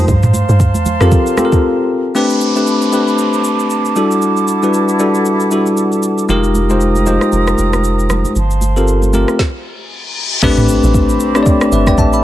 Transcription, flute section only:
0.00 1.92 C5 medium
0.08 1.86 F5 medium
0.08 1.88 A5 medium
0.08 1.84 C6 medium
2.15 3.94 C4 medium
2.15 6.25 A5 medium
2.15 3.94 B5 medium
2.15 6.25 D6 medium
3.96 6.26 E4 medium
3.96 6.26 A4 medium
3.96 6.26 F#5 medium
6.29 8.34 A#4 medium
6.29 8.34 G5 medium
6.29 8.34 A#5 medium
6.29 8.34 D#6 medium
8.36 9.38 C5 medium
8.36 9.38 F5 medium
8.36 9.38 A5 medium
8.36 9.38 C6 medium
10.42 12.22 C4 medium
10.42 12.23 A5 medium
10.42 12.22 B5 medium
10.42 12.23 D6 medium

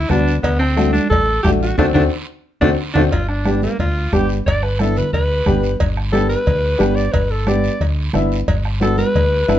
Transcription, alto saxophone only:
0.00 0.11 E4 medium
0.09 0.35 D4 loud
0.43 0.59 B3 loud
0.59 0.91 C4 loud
0.93 1.09 D4 loud
1.10 1.42 A4 loud
1.43 1.51 G4 loud
1.62 1.77 F#4 medium
1.78 1.86 D4 loud
1.94 2.02 D4 medium
2.61 2.69 D4 loud
2.94 3.02 D4 loud
3.12 3.28 F4 medium
3.29 3.61 D4 medium
3.63 3.79 A#3 medium
3.80 4.14 F4 medium
4.13 4.29 G4 medium
4.46 4.65 D5 loud
4.63 4.82 B4 medium
4.80 4.99 A4 medium
4.98 5.13 B4 medium
5.13 5.78 B4 loud
6.13 6.29 A4 loud
6.29 6.97 B4 loud
6.95 7.14 D5 medium
7.12 7.32 B4 medium
7.31 7.49 A4 medium
7.48 7.80 D5 loud
8.82 8.97 A4 medium
8.98 9.59 B4 loud

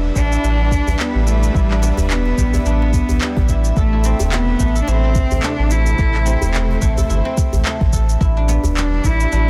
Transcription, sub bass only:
0.00 0.11 E1 medium
0.16 0.37 A1 medium
0.44 0.81 A1 medium
0.87 0.96 A1 medium
1.15 1.50 A1 medium
1.55 1.92 A1 loud
1.98 2.33 E1 medium
2.38 2.60 A1 medium
2.65 3.03 A1 medium
3.09 3.18 A1 medium
3.37 3.72 A1 loud
3.77 4.14 A1 medium
4.20 4.55 E1 medium
4.60 4.82 A1 medium
4.88 5.25 A1 medium
5.32 5.40 A1 medium
5.59 5.94 A1 medium
5.99 6.36 A1 loud
6.43 6.78 E1 medium
6.82 7.04 A1 medium
7.10 7.22 G1 medium
7.53 7.62 A1 medium
7.81 8.16 A1 medium
8.21 8.58 A1 loud
8.65 9.00 E1 medium
9.04 9.26 A1 medium
9.33 9.49 A1 medium

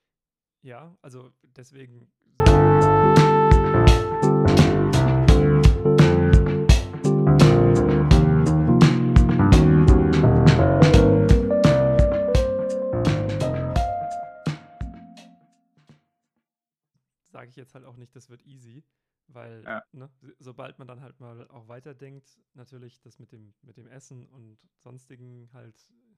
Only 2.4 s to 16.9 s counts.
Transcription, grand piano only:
2.47 2.74 G1 loud
2.82 2.99 G1 medium
3.74 3.84 A#1 medium
4.45 4.55 G1 medium
4.58 4.86 G1 medium
4.94 5.21 C2 medium
5.29 5.56 D2 loud
6.00 6.27 F2 medium
7.27 7.40 D2 medium
7.41 7.68 A#1 loud
7.76 8.03 D2 medium
8.11 8.39 D#2 loud
8.47 8.63 D#2 medium
9.39 9.50 G2 medium
9.52 9.80 D#2 loud
9.89 10.16 D#2 loud
10.24 10.51 E1 medium
10.59 10.86 F#1 medium
10.94 11.21 G#1 loud
11.65 11.92 C2 medium
12.93 13.06 A#1 medium
13.06 13.33 G#1 medium
13.41 13.69 F1 medium

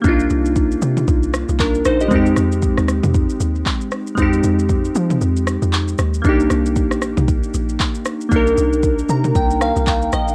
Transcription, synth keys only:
0.00 2.06 A#3 medium
0.00 1.31 D4 medium
0.00 2.01 G4 medium
0.06 1.32 D#4 medium
0.06 1.33 F4 medium
1.60 1.85 D4 medium
1.60 1.84 A#4 medium
1.86 2.00 D#4 medium
1.86 2.00 C5 medium
2.01 2.14 G4 medium
2.01 2.25 D#5 medium
2.08 4.12 G#3 medium
2.08 4.14 C4 medium
2.13 4.15 D#4 medium
2.13 4.16 G4 medium
4.15 6.19 G#3 medium
4.15 6.21 C4 medium
4.20 6.22 D#4 medium
4.20 6.23 G4 medium
6.22 8.26 A#3 medium
6.22 8.27 D4 medium
6.26 8.28 D#4 medium
6.26 8.30 G4 medium
8.29 10.33 A#3 medium
8.29 10.34 D4 medium
8.33 10.34 D#4 medium
8.33 10.34 A#4 medium
9.10 9.34 A#5 medium
9.36 9.60 G5 medium
9.62 9.85 F5 medium
9.87 10.11 G5 medium
10.13 10.34 D#5 medium

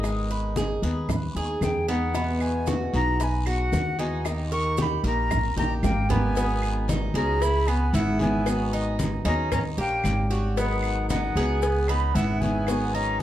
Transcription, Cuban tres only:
0.00 0.29 D#4 medium
0.31 0.56 B4 medium
0.57 0.82 G#4 medium
0.83 1.34 B4 medium
1.37 1.87 G#4 medium
1.88 2.14 B3 medium
2.15 2.66 B3 medium
2.67 3.19 F#4 medium
3.20 3.46 B4 medium
3.47 3.98 F#4 medium
3.99 4.50 D#4 medium
4.52 4.78 A#4 medium
4.78 5.04 G4 medium
5.04 5.55 A#4 medium
5.57 6.08 G4 medium
6.10 6.36 B3 medium
6.37 6.88 B3 medium
6.89 7.15 D#4 medium
7.15 7.66 G#4 medium
7.68 7.93 B3 medium
7.95 8.45 E4 medium
8.47 8.72 F#4 medium
8.73 9.24 D#4 medium
9.25 9.76 D#4 loud
9.78 10.29 G4 medium
10.31 10.56 F#4 medium
10.57 11.08 B3 medium
11.10 11.36 D#4 medium
11.37 11.88 G#4 medium
11.89 12.15 B3 medium
12.15 12.67 E4 medium
12.68 12.94 F#4 medium
12.95 13.22 D#4 medium

